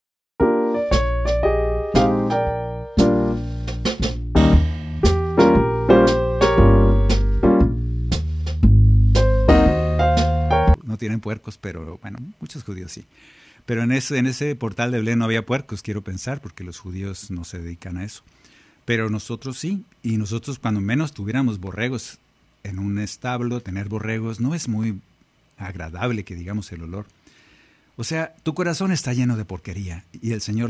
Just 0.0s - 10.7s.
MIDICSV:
0, 0, Header, 1, 5, 480
1, 0, Start_track
1, 0, Tempo, 513699
1, 382, Time_signature, 4, 2, 24, 8
1, 10037, End_track
2, 0, Start_track
2, 0, Title_t, "Grand piano"
2, 0, Program_c, 0, 0
2, 370, Note_on_c, 0, 70, 64
2, 377, Note_on_c, 0, 58, 42
2, 383, Note_on_c, 0, 62, 38
2, 386, Note_on_c, 0, 65, 36
2, 390, Note_on_c, 0, 67, 46
2, 668, Note_off_c, 0, 58, 0
2, 671, Note_off_c, 0, 62, 0
2, 673, Note_off_c, 0, 65, 0
2, 675, Note_off_c, 0, 67, 0
2, 695, Note_on_c, 0, 74, 56
2, 707, Note_off_c, 0, 70, 0
2, 847, Note_off_c, 0, 74, 0
2, 854, Note_on_c, 0, 73, 70
2, 1156, Note_off_c, 0, 73, 0
2, 1171, Note_on_c, 0, 74, 62
2, 1337, Note_on_c, 0, 75, 69
2, 1342, Note_off_c, 0, 74, 0
2, 1353, Note_on_c, 0, 68, 45
2, 1355, Note_on_c, 0, 67, 49
2, 1787, Note_off_c, 0, 75, 0
2, 1817, Note_off_c, 0, 67, 0
2, 1820, Note_on_c, 0, 56, 51
2, 1821, Note_on_c, 0, 60, 44
2, 1826, Note_on_c, 0, 63, 45
2, 1830, Note_on_c, 0, 77, 75
2, 1831, Note_on_c, 0, 67, 58
2, 1901, Note_off_c, 0, 77, 0
2, 2111, Note_off_c, 0, 56, 0
2, 2111, Note_off_c, 0, 60, 0
2, 2114, Note_off_c, 0, 63, 0
2, 2116, Note_off_c, 0, 67, 0
2, 2150, Note_on_c, 0, 79, 68
2, 2165, Note_on_c, 0, 70, 50
2, 2167, Note_on_c, 0, 74, 53
2, 2272, Note_off_c, 0, 68, 0
2, 2787, Note_on_c, 0, 55, 46
2, 2796, Note_on_c, 0, 58, 48
2, 2799, Note_on_c, 0, 62, 50
2, 2799, Note_on_c, 0, 65, 58
2, 3074, Note_off_c, 0, 55, 0
2, 3079, Note_off_c, 0, 58, 0
2, 3080, Note_off_c, 0, 62, 0
2, 3081, Note_off_c, 0, 65, 0
2, 3551, Note_off_c, 0, 79, 0
2, 3558, Note_off_c, 0, 70, 0
2, 3560, Note_off_c, 0, 74, 0
2, 4064, Note_on_c, 0, 39, 56
2, 4067, Note_on_c, 0, 55, 48
2, 4067, Note_on_c, 0, 61, 43
2, 4068, Note_on_c, 0, 58, 48
2, 4072, Note_on_c, 0, 63, 62
2, 4209, Note_off_c, 0, 39, 0
2, 4210, Note_off_c, 0, 55, 0
2, 4210, Note_off_c, 0, 61, 0
2, 4211, Note_off_c, 0, 58, 0
2, 4213, Note_off_c, 0, 63, 0
2, 4701, Note_on_c, 0, 67, 61
2, 5021, Note_on_c, 0, 55, 64
2, 5024, Note_on_c, 0, 58, 61
2, 5027, Note_on_c, 0, 61, 60
2, 5031, Note_off_c, 0, 67, 0
2, 5034, Note_on_c, 0, 65, 74
2, 5034, Note_on_c, 0, 70, 86
2, 5045, Note_on_c, 0, 67, 56
2, 5167, Note_off_c, 0, 55, 0
2, 5168, Note_off_c, 0, 58, 0
2, 5170, Note_off_c, 0, 61, 0
2, 5173, Note_off_c, 0, 65, 0
2, 5500, Note_on_c, 0, 58, 61
2, 5502, Note_off_c, 0, 67, 0
2, 5502, Note_on_c, 0, 55, 64
2, 5502, Note_on_c, 0, 61, 58
2, 5510, Note_on_c, 0, 65, 73
2, 5514, Note_on_c, 0, 72, 86
2, 5516, Note_on_c, 0, 67, 60
2, 5524, Note_off_c, 0, 70, 0
2, 5646, Note_off_c, 0, 58, 0
2, 5647, Note_off_c, 0, 55, 0
2, 5647, Note_off_c, 0, 61, 0
2, 5651, Note_off_c, 0, 65, 0
2, 5985, Note_off_c, 0, 67, 0
2, 5989, Note_on_c, 0, 73, 85
2, 5998, Note_on_c, 0, 70, 63
2, 5999, Note_on_c, 0, 67, 58
2, 6003, Note_off_c, 0, 72, 0
2, 6135, Note_on_c, 0, 55, 48
2, 6143, Note_on_c, 0, 58, 41
2, 6145, Note_on_c, 0, 65, 55
2, 6146, Note_on_c, 0, 61, 44
2, 6428, Note_off_c, 0, 55, 0
2, 6431, Note_off_c, 0, 58, 0
2, 6432, Note_off_c, 0, 65, 0
2, 6433, Note_off_c, 0, 61, 0
2, 6588, Note_off_c, 0, 73, 0
2, 6912, Note_off_c, 0, 70, 0
2, 6913, Note_off_c, 0, 67, 0
2, 6941, Note_on_c, 0, 55, 62
2, 6944, Note_on_c, 0, 58, 55
2, 6950, Note_on_c, 0, 65, 66
2, 6951, Note_on_c, 0, 61, 57
2, 7086, Note_off_c, 0, 55, 0
2, 7087, Note_off_c, 0, 58, 0
2, 7090, Note_off_c, 0, 65, 0
2, 7091, Note_off_c, 0, 61, 0
2, 8559, Note_on_c, 0, 72, 67
2, 8858, Note_on_c, 0, 54, 61
2, 8861, Note_on_c, 0, 58, 61
2, 8862, Note_off_c, 0, 72, 0
2, 8864, Note_on_c, 0, 75, 80
2, 8867, Note_on_c, 0, 60, 54
2, 8870, Note_on_c, 0, 63, 76
2, 8876, Note_on_c, 0, 72, 56
2, 8877, Note_on_c, 0, 66, 56
2, 9002, Note_off_c, 0, 54, 0
2, 9004, Note_off_c, 0, 58, 0
2, 9007, Note_off_c, 0, 60, 0
2, 9008, Note_off_c, 0, 63, 0
2, 9335, Note_off_c, 0, 72, 0
2, 9337, Note_on_c, 0, 77, 80
2, 9349, Note_on_c, 0, 72, 58
2, 9355, Note_off_c, 0, 75, 0
2, 9789, Note_off_c, 0, 66, 0
2, 9816, Note_on_c, 0, 79, 80
2, 9831, Note_off_c, 0, 77, 0
2, 9831, Note_on_c, 0, 73, 58
2, 9833, Note_on_c, 0, 70, 58
2, 9945, Note_off_c, 0, 72, 0
2, 10037, Note_off_c, 0, 70, 0
2, 10037, Note_off_c, 0, 73, 0
2, 10037, Note_off_c, 0, 79, 0
2, 10037, End_track
3, 0, Start_track
3, 0, Title_t, "Upright bass"
3, 0, Program_c, 1, 32
3, 853, Note_on_c, 1, 34, 64
3, 1654, Note_off_c, 1, 34, 0
3, 1813, Note_on_c, 1, 34, 58
3, 2614, Note_off_c, 1, 34, 0
3, 2776, Note_on_c, 1, 34, 66
3, 3576, Note_off_c, 1, 34, 0
3, 3734, Note_on_c, 1, 34, 56
3, 4186, Note_off_c, 1, 34, 0
3, 4230, Note_on_c, 1, 39, 81
3, 4674, Note_off_c, 1, 39, 0
3, 4707, Note_on_c, 1, 40, 67
3, 5152, Note_off_c, 1, 40, 0
3, 5186, Note_on_c, 1, 34, 75
3, 6107, Note_off_c, 1, 34, 0
3, 6144, Note_on_c, 1, 31, 80
3, 6906, Note_off_c, 1, 31, 0
3, 7105, Note_on_c, 1, 34, 79
3, 7549, Note_off_c, 1, 34, 0
3, 7582, Note_on_c, 1, 39, 59
3, 8028, Note_off_c, 1, 39, 0
3, 8063, Note_on_c, 1, 32, 85
3, 8983, Note_off_c, 1, 32, 0
3, 9022, Note_on_c, 1, 39, 79
3, 9942, Note_off_c, 1, 39, 0
3, 9973, Note_on_c, 1, 39, 81
3, 10037, Note_off_c, 1, 39, 0
3, 10037, End_track
4, 0, Start_track
4, 0, Title_t, "Muted upright bass strokes"
4, 6942, Note_on_c, 9, 29, 36
4, 7036, Note_off_c, 9, 29, 0
4, 10037, End_track
5, 0, Start_track
5, 0, Title_t, "Drums"
5, 381, Note_on_c, 9, 25, 36
5, 381, Note_on_c, 9, 36, 30
5, 474, Note_off_c, 9, 36, 0
5, 859, Note_on_c, 9, 44, 43
5, 860, Note_on_c, 9, 38, 40
5, 953, Note_off_c, 9, 44, 0
5, 954, Note_off_c, 9, 38, 0
5, 1182, Note_on_c, 9, 38, 28
5, 1275, Note_off_c, 9, 38, 0
5, 1336, Note_off_c, 9, 25, 0
5, 1336, Note_on_c, 9, 25, 35
5, 1341, Note_on_c, 9, 36, 26
5, 1434, Note_off_c, 9, 36, 0
5, 1820, Note_on_c, 9, 44, 40
5, 1821, Note_on_c, 9, 38, 44
5, 1913, Note_off_c, 9, 44, 0
5, 1914, Note_off_c, 9, 38, 0
5, 2148, Note_on_c, 9, 38, 28
5, 2241, Note_off_c, 9, 38, 0
5, 2306, Note_on_c, 9, 36, 28
5, 2307, Note_off_c, 9, 25, 0
5, 2307, Note_on_c, 9, 25, 42
5, 2399, Note_off_c, 9, 36, 0
5, 2786, Note_on_c, 9, 44, 44
5, 2787, Note_on_c, 9, 38, 42
5, 2880, Note_off_c, 9, 44, 0
5, 2881, Note_off_c, 9, 38, 0
5, 3433, Note_on_c, 9, 38, 42
5, 3526, Note_off_c, 9, 38, 0
5, 3598, Note_on_c, 9, 38, 66
5, 3692, Note_off_c, 9, 38, 0
5, 3756, Note_on_c, 9, 44, 41
5, 3757, Note_on_c, 9, 38, 45
5, 3850, Note_off_c, 9, 44, 0
5, 3851, Note_off_c, 9, 38, 0
5, 4073, Note_on_c, 9, 36, 54
5, 4075, Note_on_c, 9, 49, 55
5, 4166, Note_off_c, 9, 36, 0
5, 4168, Note_off_c, 9, 49, 0
5, 4232, Note_on_c, 9, 36, 28
5, 4237, Note_off_c, 9, 25, 0
5, 4237, Note_on_c, 9, 25, 48
5, 4326, Note_off_c, 9, 36, 0
5, 4714, Note_on_c, 9, 44, 53
5, 4715, Note_on_c, 9, 38, 46
5, 4807, Note_off_c, 9, 44, 0
5, 4808, Note_off_c, 9, 38, 0
5, 5039, Note_on_c, 9, 38, 43
5, 5133, Note_off_c, 9, 38, 0
5, 5191, Note_on_c, 9, 36, 29
5, 5194, Note_off_c, 9, 25, 0
5, 5194, Note_on_c, 9, 25, 42
5, 5284, Note_off_c, 9, 36, 0
5, 5671, Note_on_c, 9, 44, 62
5, 5672, Note_on_c, 9, 38, 55
5, 5764, Note_off_c, 9, 44, 0
5, 5765, Note_off_c, 9, 38, 0
5, 5992, Note_on_c, 9, 38, 43
5, 6085, Note_off_c, 9, 38, 0
5, 6149, Note_on_c, 9, 36, 32
5, 6150, Note_off_c, 9, 25, 0
5, 6150, Note_on_c, 9, 25, 37
5, 6242, Note_off_c, 9, 36, 0
5, 6627, Note_on_c, 9, 44, 45
5, 6628, Note_on_c, 9, 38, 50
5, 6720, Note_off_c, 9, 44, 0
5, 6721, Note_off_c, 9, 38, 0
5, 7107, Note_off_c, 9, 25, 0
5, 7107, Note_on_c, 9, 25, 43
5, 7107, Note_on_c, 9, 36, 30
5, 7200, Note_off_c, 9, 36, 0
5, 7583, Note_on_c, 9, 44, 56
5, 7584, Note_on_c, 9, 38, 52
5, 7676, Note_off_c, 9, 44, 0
5, 7677, Note_off_c, 9, 38, 0
5, 7908, Note_on_c, 9, 38, 33
5, 8001, Note_off_c, 9, 38, 0
5, 8067, Note_on_c, 9, 36, 33
5, 8069, Note_off_c, 9, 25, 0
5, 8069, Note_on_c, 9, 25, 45
5, 8160, Note_off_c, 9, 36, 0
5, 8547, Note_on_c, 9, 44, 55
5, 8548, Note_on_c, 9, 38, 50
5, 8640, Note_off_c, 9, 44, 0
5, 8641, Note_off_c, 9, 38, 0
5, 8862, Note_on_c, 9, 51, 62
5, 8864, Note_on_c, 9, 36, 67
5, 8956, Note_off_c, 9, 51, 0
5, 8957, Note_off_c, 9, 36, 0
5, 9025, Note_off_c, 9, 25, 0
5, 9025, Note_on_c, 9, 25, 35
5, 9499, Note_on_c, 9, 44, 50
5, 9500, Note_on_c, 9, 38, 53
5, 9593, Note_off_c, 9, 38, 0
5, 9593, Note_off_c, 9, 44, 0
5, 9976, Note_off_c, 9, 25, 0
5, 9976, Note_on_c, 9, 25, 42
5, 9978, Note_on_c, 9, 36, 32
5, 10037, Note_off_c, 9, 25, 0
5, 10037, Note_off_c, 9, 36, 0
5, 10037, End_track
0, 0, End_of_file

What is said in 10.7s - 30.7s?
no tienen puercos, pero bueno, muchos judíos sí. Pero en ese, portal de Belén no había puercos, quiero pensar, porque los judíos no se dedican a eso. Pero nosotros sí, y nosotros cuando menos tuviéramos borregos en un establo, tener borregos no es muy agradable que digamos el olor. O sea, tu corazón está lleno de porquería y el Señor